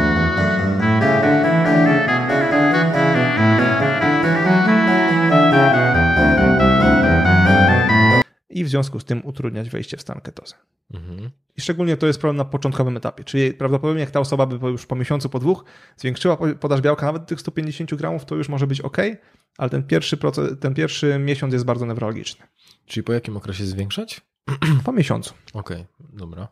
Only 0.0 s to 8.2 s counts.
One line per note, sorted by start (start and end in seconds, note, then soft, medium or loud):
0.00 0.14 D2 medium
0.00 0.15 D2 medium
0.00 0.20 D4 soft
0.00 0.70 F#4 medium
0.15 0.23 E2 medium
0.15 0.35 E2 soft
0.36 0.44 F#2 medium
0.36 0.57 F#2 medium
0.36 0.53 A3 soft
0.36 0.68 D4 soft
0.59 0.79 G2 medium
0.59 0.78 G2 soft
0.80 0.99 A2 medium
0.80 1.03 A2 medium
0.80 1.00 E4 medium
1.01 1.21 C#3 soft
1.01 1.22 C#3 medium
1.01 1.48 A3 soft
1.01 1.48 C#4 soft
1.01 1.48 E4 soft
1.01 1.22 G4 medium
1.23 1.31 D3 medium
1.23 1.42 D3 soft
1.23 1.43 F#4 medium
1.44 1.67 E3 medium
1.44 1.63 E3 medium
1.44 1.67 E4 medium
1.65 1.86 D3 medium
1.65 1.85 D3 soft
1.65 1.96 A3 soft
1.65 1.97 C#4 soft
1.65 1.97 E4 soft
1.65 1.88 G4 medium
1.86 1.95 C#3 medium
1.86 2.06 C#3 medium
1.86 2.07 A4 medium
2.07 2.28 B2 medium
2.07 2.27 B2 soft
2.07 2.17 G#4 medium
2.29 2.37 C#3 medium
2.29 2.49 C#3 medium
2.29 2.76 D4 soft
2.29 2.76 E4 soft
2.29 2.43 F#4 medium
2.42 2.51 E4 medium
2.50 2.71 D3 medium
2.50 2.70 D3 medium
2.50 2.72 G#4 medium
2.72 2.91 E3 medium
2.72 2.93 E3 medium
2.72 2.83 F#4 medium
2.94 3.15 C#3 medium
2.94 3.13 C#3 medium
2.94 3.25 D4 soft
2.94 3.25 E4 soft
2.94 3.17 E4 medium
3.15 3.23 B2 medium
3.15 3.35 B2 medium
3.15 3.39 D4 medium
3.37 3.58 A2 medium
3.37 3.57 A2 medium
3.37 3.61 E4 loud
3.58 3.66 B2 medium
3.58 3.78 B2 soft
3.58 4.05 C#4 soft
3.58 3.80 C#4 medium
3.58 4.05 E4 soft
3.80 3.99 C#3 medium
3.80 3.88 C#3 medium
3.80 4.00 D4 medium
4.01 4.10 D3 medium
4.01 4.21 D3 medium
4.01 4.22 E4 medium
4.23 4.42 E3 medium
4.23 4.32 E3 medium
4.23 4.54 C#4 soft
4.23 4.54 E4 medium
4.23 4.37 F#4 medium
4.36 4.47 G4 medium
4.44 4.64 F#3 medium
4.44 4.65 F#3 medium
4.44 4.67 F#4 medium
4.65 4.85 A3 medium
4.65 4.87 A3 medium
4.65 5.30 E4 loud
4.87 5.06 F#3 medium
4.87 5.11 F#3 medium
4.87 5.34 C#4 soft
4.87 5.34 E4 medium
5.08 5.27 E3 medium
5.08 5.29 E3 medium
5.30 5.49 D3 medium
5.30 5.38 D3 medium
5.30 5.52 E5 loud
5.51 5.71 C#3 medium
5.51 5.72 C#3 medium
5.51 5.82 C#4 soft
5.51 5.83 E4 soft
5.51 5.73 G5 loud
5.73 5.94 B2 medium
5.73 5.92 B2 medium
5.73 5.94 F#5 medium
5.94 6.02 E2 medium
5.94 6.14 E2 medium
5.94 6.37 G5 loud
6.16 6.37 D2 medium
6.16 6.36 D2 medium
6.16 6.63 C4 soft
6.16 6.63 E4 soft
6.37 6.57 C2 medium
6.37 6.46 C2 medium
6.37 6.58 F#5 medium
6.59 6.79 C2 medium
6.59 6.80 C2 medium
6.59 6.84 E5 loud
6.80 7.00 D2 medium
6.80 7.02 D2 medium
6.80 7.12 C4 soft
6.80 7.12 E4 medium
6.80 7.02 F#5 medium
7.02 7.23 E2 medium
7.02 7.22 E2 medium
7.02 7.24 G5 medium
7.25 7.47 F#2 medium
7.25 7.44 F#2 medium
7.25 7.48 F#5 loud
7.45 7.65 G2 medium
7.45 7.67 G2 medium
7.45 7.61 C4 soft
7.45 7.93 D4 soft
7.45 7.93 A4 medium
7.45 7.70 G5 loud
7.67 7.87 B2 medium
7.67 7.89 B2 medium
7.67 7.88 A5 loud
7.89 8.08 A2 medium
7.89 8.12 A2 medium
7.89 8.22 B5 loud
8.10 8.22 B2 medium
8.10 8.22 C4 soft
8.10 8.22 D4 soft
8.10 8.22 A4 soft